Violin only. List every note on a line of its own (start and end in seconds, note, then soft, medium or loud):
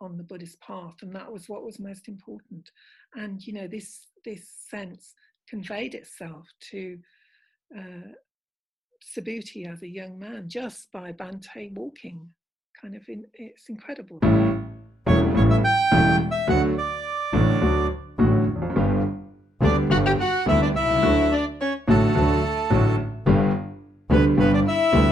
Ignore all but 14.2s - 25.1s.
19.63 19.76 D4 medium
19.91 19.97 F#4 medium
20.06 20.12 G4 medium
20.21 20.46 F#4 medium
20.48 20.61 E4 medium
20.62 20.68 D4 medium
20.76 21.28 E4 medium
21.32 21.45 D4 medium
21.61 21.73 C#4 medium
21.89 22.95 A3 medium
24.11 24.23 B3 medium
24.39 24.51 B3 medium
24.53 24.59 D4 medium
24.67 25.12 E4 medium